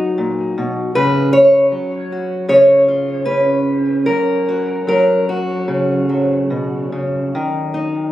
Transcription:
Already playing: B2 F#3 D#4 F#4
0.18 A#2
0.58 B2
0.95 C#3 B4
1.33 C#5
1.72 F#3
2.12 F#4
2.49 C#3 C#5
2.88 F4
3.25 C#4 B4
4.06 F#2 A#4
4.49 F#4
4.87 F#3 A#4
5.29 F#4
5.68 C#3
6.09 F#3
6.50 B2
6.92 C#3
7.35 D#3
7.74 D#4

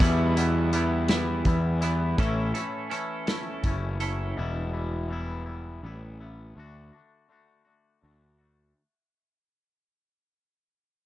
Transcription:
0.00 E2 B2 E3 G3 B3 E4, kick, closed hi-hat
0.36 E3 G3 B3 E4, closed hi-hat
0.73 E3 G3 B3 E4, closed hi-hat
1.09 E3 G3 B3 E4, snare, closed hi-hat
1.45 E2 E3 G3 B3 E4, kick, closed hi-hat
1.81 E3 G3 B3 E4, closed hi-hat
2.18 A1 A2 E3 A3 C#4 E4 A4, kick, closed hi-hat
2.54 A3 C#4 E4 A4, closed hi-hat
2.90 E3 A3 C#4 E4 A4, closed hi-hat
3.26 A3 C#4 E4 A4, snare, closed hi-hat
3.64 F#1 E3 A3 C#4, kick, closed hi-hat
3.68 E4
4.00 A3 C#4 E4 A4, closed hi-hat
4.35 E1 E2 B2 E3 G3 B3 E4
4.73 E3 G3 B3 E4
5.09 E3 G3 B3 E4
5.46 E3 G3 B3 E4
5.83 A1 E3 G3 B3 E4
6.20 E3 G3 B3 E4
6.56 D2 D3 A3 D4 F#4
6.93 A3 D4 F#4
7.29 D3 A3 D4 F#4
7.65 A3 D4 F#4
8.01 D2 D3 A3 D4 F#4
8.38 A3 D4 F#4

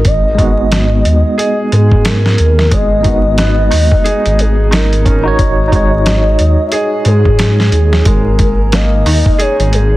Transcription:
0.05 G#1 D#5, kick, closed hi-hat
0.35 G#3 D#4, kick
0.39 B3 F#4, closed hi-hat
0.72 snare, closed hi-hat
1.05 D#2, closed hi-hat
1.38 G#4 D#5, closed hi-hat
1.72 G#2 G#3 G#4, closed hi-hat
1.92 kick
2.05 A#4, snare, closed hi-hat
2.26 snare
2.38 D#2, closed hi-hat
2.59 snare
2.71 G#1 G#3 D#5, kick, closed hi-hat
3.01 G#3 D#4, closed hi-hat
3.05 B3 F#4, kick
3.38 B3, snare, closed hi-hat
3.71 D#2 D#4, open hi-hat
3.92 kick
4.04 G#4 D#5, closed hi-hat
4.26 G#1, closed hi-hat
4.39 G#4, closed hi-hat
4.71 D#4 A#4, snare, closed hi-hat
4.93 closed hi-hat
5.05 C#4, kick, closed hi-hat
5.24 D#4 F#4 C#5
5.39 G#1 D#5, kick, closed hi-hat
5.68 D#4
5.72 G#3 F#4 C#5, kick, closed hi-hat
6.06 snare, closed hi-hat
6.39 D#2, closed hi-hat
6.67 E5
6.72 G#4 D#5, closed hi-hat
7.05 G#2 G#3 G#4, closed hi-hat
7.25 kick
7.39 snare, closed hi-hat
7.60 snare
7.72 D#2, closed hi-hat
7.93 snare
8.05 G#1 G#3 A#4, kick, closed hi-hat
8.39 kick, closed hi-hat
8.72 A#3 D#5, snare, closed hi-hat
9.06 D#2 D#4, open hi-hat
9.26 kick
9.39 G#4 C#5, closed hi-hat
9.59 G#1, closed hi-hat
9.73 G#4, closed hi-hat

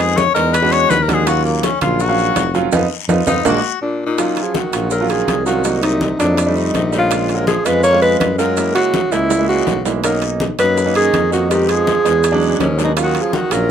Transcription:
Already playing: F2 G#3 B3 D#4 G#4
0.00 high bongo, high conga
0.17 C#5, high bongo, high conga, low timbale, short guiro, maracas
0.34 E2 G#3 B3 D#4 A#4, high conga, high timbale, short guiro, maracas
0.53 B4, high bongo, high conga, high timbale, long guiro, maracas
0.62 G#3 C#4 D4 F#4
0.72 C#5, high bongo, high conga, high timbale, maracas
0.90 D#2 B4, high bongo, low bongo, high conga, low timbale, short guiro, maracas
1.02 A#4
1.08 G#3 C#4 D4 F#4, high bongo, high conga, high timbale, short guiro, maracas
1.14 G#4
1.26 F#3 C#4 F4 F#4, high bongo, high timbale, long guiro, maracas
1.45 A#3, high bongo, high conga, maracas
1.63 C#4, high bongo, high conga, high timbale, low timbale, short guiro, maracas
1.81 A#1 F#3 C#4 F4, high conga, low conga, high timbale, short guiro, maracas
2.00 F#4, high bongo, high conga, long guiro, maracas
2.09 F#3 C#4 F5
2.18 high bongo, high conga, maracas
2.35 F1, high bongo, low bongo, high conga, high timbale, low timbale, short guiro, maracas
2.54 F#3 C#4 F4, high bongo, high conga, short guiro, maracas
2.72 F2 B3 D#4 F4, low bongo, high conga, high timbale, long guiro, maracas
3.08 F2 B3 D#4 F4, low bongo, high conga, high timbale, long guiro, maracas
3.26 F2 B3 D#4 F4, low bongo, high conga, high timbale, long guiro, maracas
3.45 A#1 G#3 A#3 D4 F#4, low bongo, high conga, high timbale, long guiro, maracas
3.81 A#2 D4
4.06 A#2 D#4
4.18 F#3 C#4 F4, high bongo, high conga, high timbale, long guiro, maracas
4.36 high bongo, high conga, high timbale, maracas
4.42 F3 G#4
4.54 D#3 F#4, high bongo, high conga, short guiro, maracas
4.73 A#1 F#3 C#4 F4, high bongo, high conga, high timbale, short guiro, maracas
4.91 F#3 A#4, high bongo, high conga, long guiro, maracas
5.01 F#3 C#4 F4
5.09 D#3 G#4, high conga, high timbale, maracas
5.27 C2, high bongo, low bongo, high conga, high timbale, short guiro, maracas
5.45 D#3 F#3 C#4 F4 F#4, high conga, short guiro, maracas
5.64 F#3 A#3 D#4, high bongo, high conga, high timbale, long guiro, maracas
5.81 C3 D#4, high bongo, high conga, high timbale, maracas
6.01 high bongo, high conga, short guiro, maracas
6.18 F2 A2 F#3 A#3 D4 D#4, high bongo, high conga, high timbale, short guiro, maracas
6.37 high bongo, high conga, high timbale, long guiro, maracas
6.46 G3 A3 D#4
6.55 C3 D#4, high bongo, high conga, maracas
6.73 A#1 C3 D#4, high bongo, low bongo, high conga, high timbale, short guiro, maracas
6.92 G3 A3 D#4, high conga, short guiro, maracas
6.97 C#3 F4
7.11 G#3 C#4 F4, high bongo, high conga, high timbale, long guiro, maracas
7.29 high bongo, high conga, high timbale, maracas
7.34 F#3 A#4
7.46 F3 G#4, high bongo, high conga, short guiro, maracas
7.65 F2 G#3 C#4 F4 B4, high conga, high timbale, short guiro, maracas
7.83 A#3 C#5, high bongo, high conga, long guiro, maracas
7.93 G#3 C#4 F4
8.01 G#3 B4, high bongo, high conga, high timbale, maracas
8.19 F#2 G#3 B4, high bongo, low bongo, high conga, high timbale, low timbale, short guiro, maracas
8.38 F#3 G#3 C#4 F4 A#4, short guiro, maracas
8.57 G#3 A#3 E4, high bongo, high conga, high timbale, long guiro, maracas
8.75 C#3 F#4, high conga, high timbale, maracas
8.93 high bongo, high conga, short guiro, maracas
9.11 C#2 C#3 G#3 A#3 E4, high bongo, high conga, high timbale, short guiro, maracas
9.30 high bongo, high conga, low timbale, long guiro, maracas
9.39 G#3 A#3 E4
9.49 C#3 F#4, high bongo, high conga, maracas
9.67 B1, high bongo, low bongo, high conga, low timbale, short guiro, maracas
9.85 G#3 A#3 E4, high conga, low timbale, short guiro, maracas
10.03 F#3 A#3 C#4 D#4 A#4, high bongo, high conga, high timbale, long guiro, maracas
10.22 high bongo, high conga, high timbale, maracas
10.40 high bongo, high conga, short guiro, maracas
10.58 F#2 F#3 A#3 C#4 D#4 B4, high bongo, high conga, high timbale, short guiro, maracas
10.77 high bongo, high conga, long guiro, maracas
10.86 A#3 C#4 D#4
10.95 D#3 G#4, high conga, high timbale, maracas
11.13 F2, high bongo, low bongo, high conga, high timbale, short guiro, maracas
11.31 D#3 A#3 C#4 D#4 F#4, high conga, short guiro, maracas
11.49 D#3 G#3 B3 D#4 G4, high bongo, high conga, high timbale, long guiro, maracas
11.69 F3 G#4, high bongo, high conga, high timbale, maracas
11.87 high bongo, high conga, short guiro, maracas
12.05 E2 G#3 B3 D#4, high bongo, high conga, high timbale, short guiro, maracas
12.23 high bongo, high conga, high timbale, long guiro, maracas
12.32 F#3 G#3 C#4 D4
12.42 high bongo, high conga, maracas
12.59 D#2 G#2 C#4, high bongo, low bongo, high conga, high timbale, short guiro, maracas
12.78 F#3 G#3 C#4 D4, high conga, short guiro, maracas
12.85 B2 D#4
12.96 F#3 C#4 F4, high bongo, high conga, high timbale, long guiro, maracas
13.03 D#3 F#4
13.15 high bongo, high conga, high timbale, maracas
13.21 F3 G#4
13.33 D#3 F#4, high bongo, high conga, short guiro, maracas
13.51 A#1 F#3 C#4 F4 A#4, high conga, high timbale, short guiro, maracas

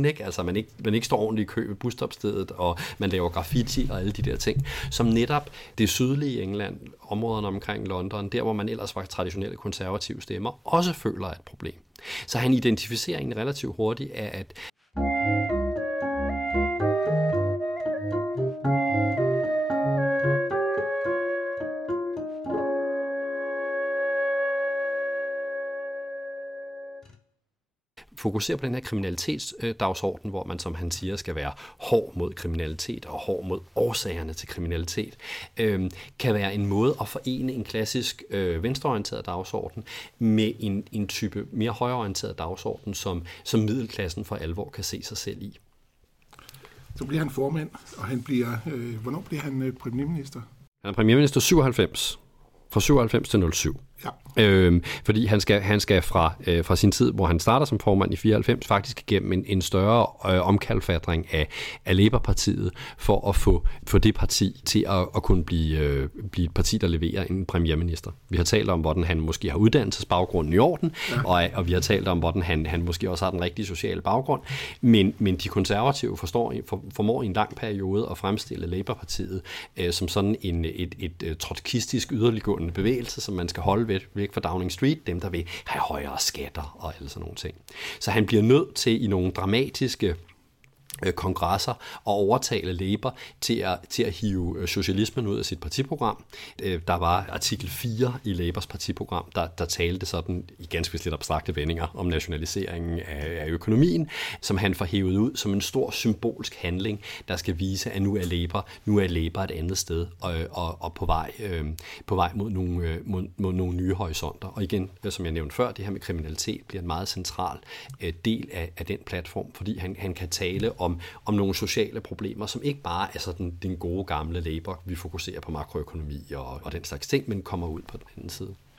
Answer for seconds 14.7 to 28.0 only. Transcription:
14.96 C#2 C#4 F5
15.22 G#2
15.49 C2 F4 D#5
15.76 D#4 C#5
16.02 C#4
16.14 C#2
16.29 F5
16.53 C#2 F4
16.80 G#2 G4 D#5
17.07 D#3 G#4
17.33 G2 F4
17.60 D#5
17.77 D#5 F5
17.86 D#4
17.94 C#5 D#5
17.98 G#2
18.12 F4
18.37 C3 D#4
18.64 C#3 C#4 F5
18.90 G#2
19.17 C3 F4 D#5
19.43 D#4
19.70 C#4
19.83 C#3
19.98 C#5
20.23 C#3 F4
20.51 G4 C#5
20.77 G#4
21.05 F4
21.60 D#4
21.88 F4
22.17 D#4
22.46 C#4 F4 D#5
22.52 G#4 C#5
22.58 C#5

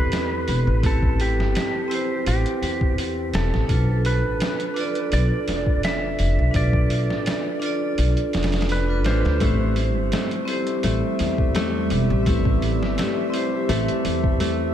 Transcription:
Already playing: E2 C4 E4 G4 A4 B4
0.12 snare, open hi-hat
0.48 E1, open hi-hat
0.67 A1
0.81 A1 C4 E4, kick, open hi-hat
0.85 G4 A4 B4
1.03 kick
1.20 G4, open hi-hat
1.38 G1, snare
1.55 snare, open hi-hat
1.88 C4 E4 G4, open hi-hat
1.94 C5
2.26 A1 G4, open hi-hat
2.46 closed hi-hat
2.62 E2, open hi-hat
2.81 kick
2.98 open hi-hat
3.34 E1 A4, snare, open hi-hat
3.54 A1, snare
3.67 B1 D4 F4, kick, open hi-hat
3.71 A4 B4
4.05 B4, open hi-hat
4.24 A1
4.40 snare, open hi-hat
4.60 closed hi-hat
4.74 D4 F4 A4, open hi-hat
4.80 D5
4.95 closed hi-hat
5.12 B1 D5, open hi-hat
5.48 F1, snare, open hi-hat
5.66 kick
5.83 E5, snare, open hi-hat
6.19 F1, open hi-hat
6.39 B1
6.51 B1 D4 F4, kick, open hi-hat
6.56 A4 B4 D5
6.73 kick
6.90 open hi-hat
7.10 A1, snare
7.26 snare, open hi-hat
7.60 D4 F4 A4, open hi-hat
7.66 D5
7.98 B1, open hi-hat
8.17 closed hi-hat
8.33 F1, snare, open hi-hat
8.43 snare, open hi-hat
8.52 snare, open hi-hat
8.61 snare, open hi-hat
8.69 B4, open hi-hat
8.87 D4 F4 A4 B4
9.04 A1 D4 F4 A4 B4 C5, snare, open hi-hat
9.25 D2, snare
9.38 A1 G3 A3 C4 E4, kick, open hi-hat
9.42 G4 C5 E5
9.76 open hi-hat
9.96 G1
10.12 A3, snare, open hi-hat
10.31 closed hi-hat
10.45 C4 E4, open hi-hat
10.50 G4 C5
10.67 closed hi-hat
10.83 A1 A3, open hi-hat
11.19 E2, snare, open hi-hat
11.38 kick
11.55 A3, snare, open hi-hat
11.90 E1, open hi-hat
12.10 A1
12.23 A1 A3 C4 E4, kick, open hi-hat
12.27 G4 B4
12.45 kick
12.62 open hi-hat
12.81 G1, snare
12.98 A3, snare, open hi-hat
13.30 C4 E4, open hi-hat
13.34 G4 C5
13.69 A1 A3, open hi-hat
13.88 closed hi-hat
14.05 E2, open hi-hat
14.24 kick
14.40 A3, open hi-hat

